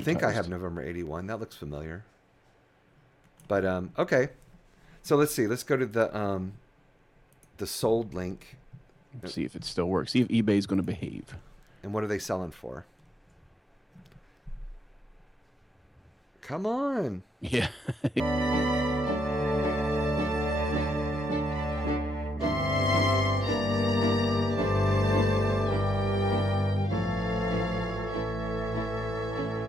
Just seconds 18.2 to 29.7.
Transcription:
18.20 18.95 D2 medium
18.20 18.94 D3 medium
18.20 22.14 F#3 medium
18.20 19.04 B3 medium
18.20 22.10 A4 medium
18.20 19.05 D5 medium
18.20 22.15 D5 medium
18.20 19.07 B5 loud
18.52 18.61 F#3 medium
18.52 18.60 D4 medium
18.52 18.61 D4 medium
18.52 18.60 A4 medium
19.06 20.05 D2 medium
19.06 20.04 D3 medium
19.06 19.16 F#3 medium
19.06 21.85 A3 medium
19.06 19.15 D4 medium
19.06 19.16 D4 medium
19.06 19.15 A4 medium
19.06 21.82 D5 medium
19.06 21.52 A5 medium
19.63 19.71 F#3 medium
19.63 19.71 D4 medium
19.63 19.72 A4 medium
20.17 21.17 D2 medium
20.17 21.17 D3 medium
20.17 20.25 F#3 medium
20.17 20.25 D4 medium
20.17 20.27 D4 medium
20.17 20.27 A4 medium
20.73 20.81 F#3 medium
20.73 20.81 D4 medium
20.73 20.84 A4 medium
20.77 20.85 D4 medium
21.29 22.28 D2 medium
21.29 22.28 D3 medium
21.29 21.37 F#3 medium
21.29 21.37 D4 medium
21.29 21.40 D4 medium
21.29 21.39 A4 medium
21.54 21.61 B5 medium
21.62 21.70 A5 medium
21.72 21.79 G5 medium
21.79 21.87 A5 medium
21.85 21.93 F#3 medium
21.85 21.93 D4 medium
21.85 21.96 D4 medium
21.85 21.95 A4 medium
22.39 23.36 G1 medium
22.39 23.35 G2 medium
22.39 22.48 E3 medium
22.39 26.87 E3 medium
22.39 22.49 A#3 medium
22.39 23.44 C4 loud
22.39 22.49 D4 medium
22.39 22.50 E4 medium
22.39 26.86 G4 medium
22.39 26.86 D5 medium
22.39 23.49 E5 loud
22.39 23.45 C6 loud
22.94 23.02 E3 medium
22.94 23.02 A#3 medium
22.94 23.03 D4 medium
22.94 23.03 E4 medium
23.46 24.44 G1 medium
23.46 24.43 G2 medium
23.46 23.56 E3 medium
23.46 24.56 A#3 medium
23.46 23.56 A#3 medium
23.46 23.56 D4 medium
23.46 23.56 E4 medium
23.46 24.55 D5 medium
23.46 24.57 A#5 medium
24.01 24.09 E3 medium
24.01 24.09 A#3 medium
24.01 24.10 D4 medium
24.01 24.10 E4 medium
24.56 25.57 G1 medium
24.56 25.57 G2 medium
24.56 24.65 E3 medium
24.56 25.70 A3 medium
24.56 24.65 A#3 medium
24.56 24.67 D4 medium
24.56 24.67 E4 medium
24.56 25.72 C5 medium
24.56 25.68 A5 loud
25.14 25.22 E3 medium
25.14 25.23 A#3 medium
25.14 25.22 D4 medium
25.14 25.24 E4 medium
25.69 26.77 G1 medium
25.69 26.76 G2 medium
25.69 25.80 E3 medium
25.69 26.91 G3 medium
25.69 25.80 A#3 medium
25.69 25.80 D4 medium
25.69 25.80 E4 medium
25.69 26.89 A#4 medium
25.69 26.90 G5 medium
26.30 26.39 E3 medium
26.30 26.38 A#3 medium
26.30 26.41 D4 soft
26.30 26.40 E4 medium
26.89 28.00 A1 medium
26.89 28.00 A2 medium
26.89 26.99 E3 medium
26.89 29.69 E3 medium
26.89 28.10 F3 medium
26.89 26.99 A3 medium
26.89 26.98 C#4 medium
26.89 26.99 E4 soft
26.89 28.11 A4 medium
26.89 29.69 A4 medium
26.89 29.69 C#5 medium
26.89 28.10 F5 medium
27.51 27.61 E3 soft
27.51 27.61 A3 soft
27.51 27.59 C#4 soft
27.51 27.59 E4 soft
28.13 29.22 A1 medium
28.13 29.23 A2 medium
28.13 28.23 E3 medium
28.13 29.69 E3 medium
28.13 28.22 A3 soft
28.13 28.22 C#4 medium
28.13 28.22 E4 soft
28.13 29.69 A4 medium
28.13 29.69 E5 medium
28.74 28.85 E3 medium
28.74 28.85 A3 soft
28.74 28.82 C#4 soft
28.74 28.82 E4 soft
29.37 29.69 A1 medium
29.37 29.69 A2 medium
29.37 29.46 E3 soft
29.37 29.46 A3 soft
29.37 29.45 C#4 medium
29.37 29.45 E4 medium

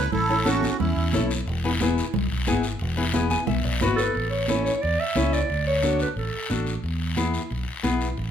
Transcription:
0.00 0.10 E4 medium
0.00 0.11 B4 loud
0.12 0.67 A1 loud
0.12 0.44 E4 medium
0.12 0.47 A4 loud
0.12 low conga medium
0.12 long guiro medium
0.30 0.35 C#4 medium
0.30 0.36 E4 medium
0.30 0.36 A4 medium
0.45 0.69 C#4 medium
0.45 0.78 C#4 medium
0.45 0.69 E4 medium
0.45 0.77 F#4 medium
0.45 0.70 A4 medium
0.45 high conga medium
0.45 short guiro medium
0.63 high conga medium
0.63 short guiro medium
0.79 0.94 E2 loud
0.79 1.26 C#4 medium
0.79 1.26 E4 medium
0.79 low conga medium
0.79 long guiro medium
0.97 1.15 E2 medium
1.13 1.40 B1 medium
1.13 1.31 C#4 medium
1.13 1.31 E4 medium
1.13 1.31 A4 medium
1.13 high conga medium
1.13 short guiro medium
1.31 short guiro medium
1.47 2.01 E1 loud
1.47 long guiro medium
1.64 1.70 B3 medium
1.64 1.70 E4 medium
1.64 1.70 G#4 medium
1.81 2.04 B3 medium
1.81 2.04 E4 medium
1.81 2.05 G#4 medium
1.81 high conga medium
1.81 short guiro medium
1.98 short guiro medium
2.14 2.27 B1 medium
2.14 low conga medium
2.14 long guiro medium
2.31 2.50 B1 medium
2.47 2.75 G#1 medium
2.47 2.65 B3 medium
2.47 2.65 E4 medium
2.47 2.65 G#4 loud
2.47 high conga medium
2.47 short guiro medium
2.63 short guiro medium
2.79 3.35 E1 loud
2.79 long guiro medium
2.97 3.03 B3 medium
2.97 3.03 E4 medium
2.97 3.03 G#4 medium
3.13 3.37 B3 medium
3.13 3.37 E4 medium
3.13 3.38 G#4 medium
3.13 high conga medium
3.13 short guiro medium
3.30 3.46 G#5 medium
3.30 high conga medium
3.30 short guiro medium
3.47 3.61 B1 medium
3.47 3.63 E5 medium
3.47 low conga medium
3.47 long guiro medium
3.64 3.83 B1 medium
3.64 3.80 D5 medium
3.81 4.08 G#1 medium
3.81 3.99 B3 medium
3.81 3.99 E4 medium
3.81 3.99 F#4 medium
3.81 3.97 B4 medium
3.81 high conga medium
3.81 short guiro medium
3.96 4.28 A4 medium
3.96 4.14 B4 medium
3.96 short guiro medium
4.14 4.69 A1 medium
4.14 high conga soft
4.14 long guiro medium
4.30 4.46 C#5 medium
4.48 4.72 C#4 medium
4.48 4.72 E4 medium
4.48 4.72 A4 medium
4.48 4.64 C#5 medium
4.48 high conga medium
4.48 short guiro medium
4.65 4.83 C#5 medium
4.65 short guiro medium
4.81 4.96 E2 medium
4.81 5.01 D5 medium
4.81 high conga soft
4.81 long guiro medium
5.00 5.35 E5 loud
5.16 5.43 C#2 medium
5.16 5.39 C#4 medium
5.16 5.39 E4 medium
5.16 5.39 A4 medium
5.16 high conga medium
5.16 short guiro medium
5.33 5.66 D5 loud
5.33 short guiro medium
5.49 6.04 D2 medium
5.49 high conga soft
5.49 long guiro medium
5.67 5.98 C#5 loud
5.83 6.06 D4 medium
5.83 6.06 F#4 medium
5.83 6.07 A4 medium
5.83 high conga medium
5.83 short guiro medium
5.99 6.09 B4 medium
5.99 short guiro medium
6.16 6.30 A1 medium
6.16 6.64 A4 medium
6.16 high conga soft
6.16 long guiro medium
6.50 6.77 A1 medium
6.50 6.73 D4 medium
6.50 6.73 F#4 medium
6.50 6.73 A4 medium
6.50 high conga medium
6.50 short guiro medium
6.67 short guiro medium
6.84 7.37 E2 medium
6.84 high conga soft
6.84 long guiro medium
7.17 7.40 B3 medium
7.17 7.40 E4 medium
7.17 7.41 G#4 medium
7.17 high conga medium
7.17 short guiro medium
7.34 short guiro medium
7.51 7.64 B1 medium
7.51 high conga soft
7.51 long guiro medium
7.83 8.11 B1 medium
7.83 8.07 B3 medium
7.83 8.08 E4 medium
7.83 8.08 G#4 medium
7.83 high conga medium
7.83 short guiro medium
8.01 short guiro medium
8.17 8.30 A1 medium
8.17 high conga soft
8.17 long guiro medium

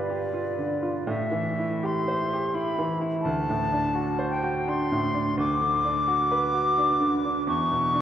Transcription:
0.00 1.04 G2 soft
0.00 0.58 D3 soft
0.00 0.33 F4 soft
0.00 0.10 G4 soft
0.00 0.26 B4 soft
0.00 1.08 D5 medium
0.10 0.49 G4 soft
0.33 0.73 F4 soft
0.58 0.98 D3 soft
0.83 1.08 F4 soft
1.07 3.20 A2 soft
1.07 1.87 E5 medium
1.32 1.74 E3 soft
1.59 1.99 E4 soft
1.83 2.23 G4 soft
1.83 2.56 C6 medium
2.08 2.46 C5 soft
2.33 2.70 G4 soft
2.54 2.91 E4 soft
2.54 3.00 B5 medium
2.79 3.15 E3 soft
3.01 3.24 E4 soft
3.22 5.35 D2 medium
3.22 4.26 A5 medium
3.49 3.86 A2 soft
3.72 4.09 D4 soft
3.95 4.34 F#4 soft
4.19 4.59 C5 soft
4.30 4.70 G5 medium
4.43 4.82 F#4 soft
4.67 5.06 D4 soft
4.67 5.38 C6 medium
4.92 5.29 A2 soft
5.14 5.38 D4 soft
5.37 7.43 D2 medium
5.37 7.44 D6 medium
5.61 5.98 D3 soft
5.84 6.22 D4 soft
6.08 6.45 F#4 soft
6.31 6.69 B4 soft
6.54 6.91 F#4 soft
6.78 7.15 D4 soft
7.00 7.38 D3 soft
7.25 7.48 D4 soft
7.47 8.01 E2 soft
7.47 8.01 C#6 medium
7.71 8.01 B2 soft
7.94 8.01 D4 soft

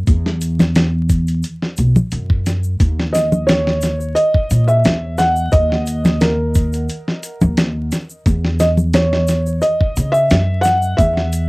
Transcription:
0.07 1.41 E2 loud
0.07 kick loud
0.07 closed hi-hat medium
0.07 shaker soft
0.26 snare soft
0.41 closed hi-hat medium
0.41 shaker medium
0.59 snare medium
0.59 low conga medium
0.59 shaker medium
0.75 snare loud
0.75 closed hi-hat loud
0.75 shaker soft
1.09 kick loud
1.09 closed hi-hat medium
1.09 shaker medium
1.27 closed hi-hat soft
1.27 shaker soft
1.43 closed hi-hat medium
1.43 shaker soft
1.62 snare soft
1.77 1.94 B1 medium
1.77 closed hi-hat medium
1.77 shaker medium
1.96 low conga medium
1.96 shaker soft
2.11 2.77 F#2 medium
2.11 closed hi-hat medium
2.11 shaker soft
2.30 kick medium
2.46 snare soft
2.46 closed hi-hat medium
2.46 shaker medium
2.63 shaker soft
2.80 4.14 D#2 medium
2.80 kick loud
2.80 closed hi-hat medium
2.80 shaker soft
3.00 snare soft
3.13 3.49 D#5 medium
3.13 snare soft
3.13 closed hi-hat medium
3.13 shaker medium
3.32 low conga medium
3.32 shaker medium
3.47 4.18 C#5 medium
3.47 snare loud
3.47 closed hi-hat medium
3.47 shaker soft
3.67 snare medium
3.81 snare soft
3.81 closed hi-hat medium
3.81 shaker medium
4.01 shaker soft
4.15 4.64 D#5 loud
4.15 closed hi-hat medium
4.15 shaker soft
4.34 kick medium
4.50 4.81 A#2 medium
4.50 closed hi-hat medium
4.50 shaker medium
4.67 5.20 E5 loud
4.67 shaker medium
4.84 5.50 E2 medium
4.84 snare loud
4.84 closed hi-hat medium
4.84 shaker soft
5.18 5.50 F#5 loud
5.18 snare soft
5.18 closed hi-hat medium
5.18 shaker medium
5.36 shaker medium
5.52 6.86 D#2 loud
5.52 6.23 D#5 loud
5.52 kick loud
5.52 closed hi-hat medium
5.52 shaker soft
5.72 snare soft
5.86 closed hi-hat medium
5.86 shaker medium
6.05 snare medium
6.05 low conga medium
6.05 shaker soft
6.21 7.53 A#4 medium
6.21 snare loud
6.21 closed hi-hat medium
6.21 shaker soft
6.54 kick loud
6.54 closed hi-hat medium
6.54 shaker loud
6.73 closed hi-hat soft
6.73 shaker medium
6.88 closed hi-hat medium
6.88 shaker soft
7.08 snare soft
7.23 closed hi-hat medium
7.23 shaker medium
7.41 7.89 D#2 medium
7.41 low conga medium
7.41 shaker medium
7.57 snare loud
7.57 closed hi-hat medium
7.57 shaker soft
7.91 snare soft
7.91 closed hi-hat medium
7.91 shaker medium
8.10 shaker medium
8.26 9.59 E2 loud
8.26 kick loud
8.26 closed hi-hat medium
8.26 shaker soft
8.45 snare soft
8.59 8.67 D#5 medium
8.59 snare medium
8.59 closed hi-hat medium
8.59 shaker medium
8.77 low conga medium
8.77 shaker medium
8.93 9.64 C#5 medium
8.93 snare loud
8.93 closed hi-hat medium
8.93 shaker soft
9.13 snare medium
9.27 snare soft
9.27 closed hi-hat medium
9.27 shaker medium
9.46 shaker medium
9.62 10.16 D#5 loud
9.62 closed hi-hat medium
9.62 shaker soft
9.81 kick loud
9.96 10.27 C#3 loud
9.96 closed hi-hat medium
9.96 shaker loud
10.12 10.60 E5 loud
10.12 shaker medium
10.30 10.96 F#2 medium
10.30 snare loud
10.30 closed hi-hat medium
10.30 shaker soft
10.61 10.98 F#5 loud
10.61 closed hi-hat medium
10.61 shaker loud
10.65 snare soft
10.82 shaker medium
10.97 11.48 E2 loud
10.97 11.48 E5 loud
10.97 kick loud
10.97 closed hi-hat medium
10.97 shaker soft
11.17 snare soft
11.32 closed hi-hat medium
11.32 shaker loud

